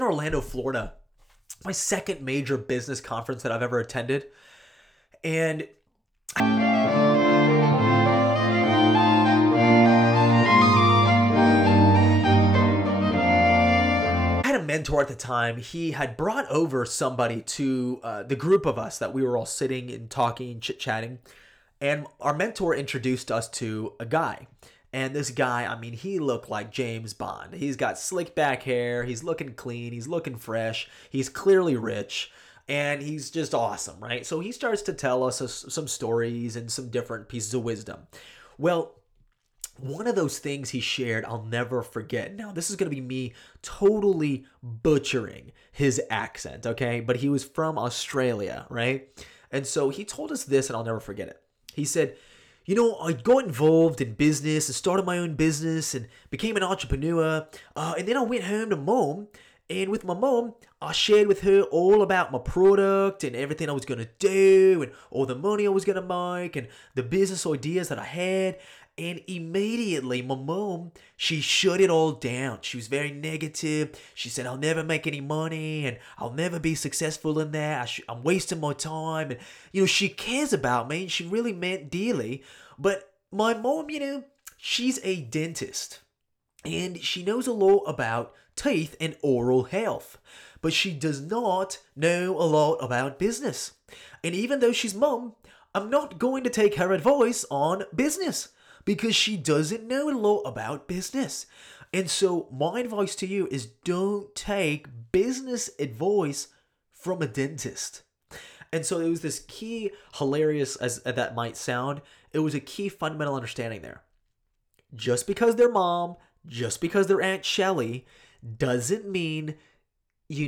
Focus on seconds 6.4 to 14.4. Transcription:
Already playing: lute A2 C#4 E4 G4, cello section A2, viola section C#4, violin section G4, violin G5
6.59 viola section C#4, violin section G4 D5, violin F5
6.74 violin section C#5, violin E5
6.84 lute A3 D4 F4, violin D5
6.89 lute D3, cello section D3, viola section A3, violin section F4 A4
7.17 viola section A3, violin section F4 A4, violin C5
7.47 viola section A3, violin section F4 G4, violin A#4
7.62 violin section F4, violin A4
7.73 lute C4 F4, violin C5
7.77 cello section A2, lute A2, viola section C4, violin section F4 A4
8.06 viola section C4, violin section F4 A#4, violin D5
8.36 viola section C4, violin section F4 C5, violin D#5
8.50 violin section D5, violin F5
8.62 lute C4 D#4 F4, violin G5
8.66 cello section A2, lute A2, viola section D#4, violin section F4 D#5
8.95 viola section D#4, violin section F4 F5, violin A5
9.25 viola section D#4, violin section F4 D#5, violin G5
9.51 lute A#3 D4 A#4, violin F5
9.55 lute A#2, cello section A#2, viola section D4, violin section F4 D5
9.84 viola section D4, violin section F4 D#5, violin G5
10.14 viola section D4, violin section F4 F5, violin A5
10.31 violin section G5, violin A#5
10.41 lute A#3 F4 A#4, violin section F4
10.45 lute G#2, cello section G#2, viola section A#3, violin section G#5, violin C6
10.59 violin section C6, violin D#6
10.73 viola section A#3, violin section F4 A#5, violin D6
11.04 viola section A#3, violin section F4 D5, violin F5
11.30 lute A#3 D#4 A#4, violin section D#4
11.34 lute G2, cello section G2, viola section A#3, violin section D#5, violin G5
11.63 viola section A#3, violin section D#4 F5, violin A5
11.93 viola section A#3, violin section D#4 G5, violin A#5
12.23 lute G2, cello section G2, viola section A#3, violin section D#4 D#5, violin G5
12.53 viola section A#3, violin section D#4 A4, violin C5
12.84 viola section A#3, violin section D#4 A#4, violin D5
13.01 violin section C5, violin D#5
13.11 lute A#3 D4 A#4
13.15 lute F2, cello section F2, viola section A#3, violin section D4 D5, violin F5
13.45 viola section A#3, violin section D4
13.76 viola section A#3, violin section D4
14.02 lute A3 C4 C5
14.06 lute F2, cello section F2, viola section A3, violin section C4
14.37 viola section A3, violin section D4

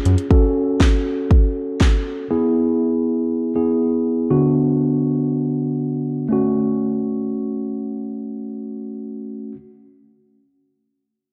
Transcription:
Already playing: tine electric piano C#4 F4 G#4
0.05 analog synth bass F#2, closed hi-hat
0.18 closed hi-hat
0.31 tine electric piano C#4 F#4 A4, kick
0.80 kick, snare
1.31 kick
1.81 kick, snare
2.31 tine electric piano B3 E4 G#4
3.56 tine electric piano B3 E4 G#4
4.31 tine electric piano D3 B3 D4 F#4
6.29 tine electric piano A3 C#4 F#4

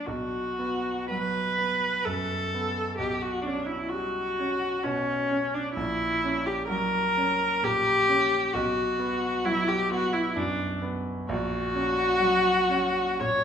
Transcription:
0.06 grand piano B1, viola F#4
0.59 grand piano B3
1.10 grand piano F#3, viola B4
1.58 grand piano B3
2.06 grand piano F#2, viola A4
2.54 grand piano B3
2.98 grand piano B1, viola G4
3.22 viola F#4
3.42 viola D4
3.46 grand piano C#4
3.66 viola E4
3.89 viola F#4
3.93 grand piano G3
4.40 grand piano C#4
4.84 grand piano B2, viola C#4
5.31 grand piano C#4
5.54 viola D4
5.74 grand piano A#1, viola E4
6.24 grand piano C#4
6.46 viola G4
6.68 grand piano F#3, viola A#4
7.17 grand piano C#4
7.63 grand piano A#2, viola G4
8.09 grand piano C#4
8.53 grand piano B1, viola F#4
8.99 grand piano B3
9.45 grand piano F#3, viola E4
9.68 viola G4
9.91 grand piano B3, viola F#4
10.13 viola E4
10.36 grand piano F#2, viola D4
10.82 grand piano B3
11.29 grand piano A#1, viola F#4
11.75 grand piano C#4
12.20 grand piano F#3
12.69 grand piano C#4
13.20 grand piano A#2, viola C#5

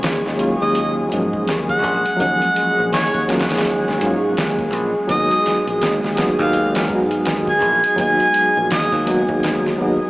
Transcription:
Already playing: reed electric piano F#3 A#3 C#4 F4, ambient pad G#3 G#4
0.03 fingered electric bass D#2, snare, closed hi-hat
0.26 fingered electric bass D#2, snare
0.37 reed electric piano F#3 A#3 C#4 F4, closed hi-hat
0.61 fingered electric bass D#2, harmonica D#5
0.75 closed hi-hat
1.09 reed electric piano F#3 A#3, closed hi-hat
1.13 fingered electric bass G#2, reed electric piano F3 C#4
1.33 kick
1.48 fingered electric bass D#2, snare, closed hi-hat
1.69 harmonica F#5, kick
1.84 fingered electric bass A#1, kick, closed hi-hat
2.06 closed hi-hat
2.17 fingered electric bass D#2, reed electric piano F#3 A#3, kick, closed hi-hat
2.21 reed electric piano F3 C#4, harmonica F#5
2.42 closed hi-hat
2.56 closed hi-hat
2.78 fingered electric bass A#1
2.92 fingered electric bass D#2, harmonica C#5, snare, closed hi-hat
3.14 fingered electric bass D#2, kick
3.28 reed electric piano F#3 A#3 C#4 F4, snare, closed hi-hat
3.39 snare, closed hi-hat
3.50 fingered electric bass D#2, snare, closed hi-hat
3.57 snare, closed hi-hat
3.65 closed hi-hat
3.88 snare
3.99 fingered electric bass G#2, reed electric piano F#3 A#3, closed hi-hat
4.04 reed electric piano C#4 F4
4.37 fingered electric bass D#2, snare, closed hi-hat
4.59 kick
4.73 fingered electric bass A#1, closed hi-hat
5.07 fingered electric bass D#2, reed electric piano F#3 B3, harmonica D#5, kick, closed hi-hat
5.12 reed electric piano D#4 F#4
5.31 closed hi-hat
5.46 snare, closed hi-hat
5.67 fingered electric bass A#1, closed hi-hat
5.81 fingered electric bass D#2, snare, closed hi-hat
6.04 fingered electric bass D#2, snare
6.17 reed electric piano F#3 B3 D#4 F#4, snare, closed hi-hat
6.39 fingered electric bass D#2, harmonica F5, kick
6.53 closed hi-hat
6.75 snare, closed hi-hat
6.87 fingered electric bass G#2, reed electric piano F#3 B3, kick
6.92 reed electric piano D#4 F#4
7.11 closed hi-hat
7.25 fingered electric bass D#2, snare, closed hi-hat
7.47 harmonica G#5, kick
7.62 fingered electric bass A#1, kick, closed hi-hat
7.84 closed hi-hat
7.96 fingered electric bass D#2, reed electric piano F#3 B3, kick, closed hi-hat
8.00 reed electric piano D#4 F#4, harmonica G#5
8.20 closed hi-hat
8.34 closed hi-hat
8.57 fingered electric bass A#1
8.70 fingered electric bass D#2, harmonica D#5, snare, closed hi-hat
8.92 fingered electric bass D#2, kick
9.06 reed electric piano F#3 B3 D#4 F#4, closed hi-hat
9.29 fingered electric bass D#2, kick
9.43 snare, closed hi-hat
9.66 snare
9.78 fingered electric bass D#2, reed electric piano F#3 B3 D#4 F#4

